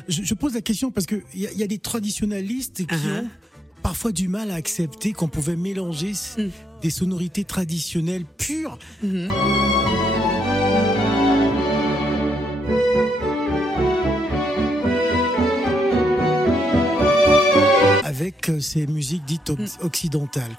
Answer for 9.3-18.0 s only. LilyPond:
<<
  \new Staff \with { instrumentName = "Violin section" } { \time 2/4 \key d \major \tempo 4 = 111 cis'''4 b''8 a''8 | g''4 fis''8. e''16 | d''4 r4 | b''4 a''8 g''8 |
fis''8 e''8 d''4 | b''4 a''8 g''8 | fis''8 fis''8 e''4 | d'''4 cis'''8 b''8 | }
  \new Staff \with { instrumentName = "Cello section" } { \time 2/4 \key d \major cis,4 fis,4 | g,4 a,4 | d4. r8 | b'4 a'8 g'8 |
fis'8 e'8 d'4 | b'4 a'8 g'8 | fis'8 fis'8 e'4 | d''4 cis''8 b'8 | }
  \new Staff \with { instrumentName = "Violin section" } { \time 2/4 \key d \major << { cis''2 | b'4 a'4 | a'4. r8 | r4 d'4 |
e'4 fis'8 fis'8 | e'4 cis'4 | b4 cis'8 b8 | fis'4 g'4 | } \\ { g'4 fis'4 | g'4 e'4 | fis'4. r8 | r2 |
r2 | r2 | r2 | r2 | } >> }
  \new Staff \with { instrumentName = "Viola section" } { \time 2/4 \key d \major << { e'2 | d'4 cis'4 | d'4. r8 | a8 a8 a8 a8 |
a8 a8 a8 a8 | b8 b8 b8 b8 | b8 b8 b8 b8 | d'8 d'8 d'8 d'8 | } \\ { g4 a4 | b8 a8 g4 | fis4. r8 | fis8 fis8 fis8 fis8 |
e8 e8 fis8 fis8 | g8 g8 g8 g8 | fis8 fis8 g8 g8 | fis8 fis8 fis8 fis8 | } >> }
  \new Staff \with { instrumentName = "Double bass section" } { \clef bass \time 2/4 \key d \major cis,4 fis,,4 | g,,4 a,,4 | d,4. r8 | d,8 d,8 d,8 d,8 |
cis,8 cis,8 d,8 d,8 | e,8 e,8 e,8 e,8 | dis,8 dis,8 e,8 e,8 | d,8 d,8 g,8 g,8 | }
>>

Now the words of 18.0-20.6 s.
avec euh, ces musiques dites oc- occidentales.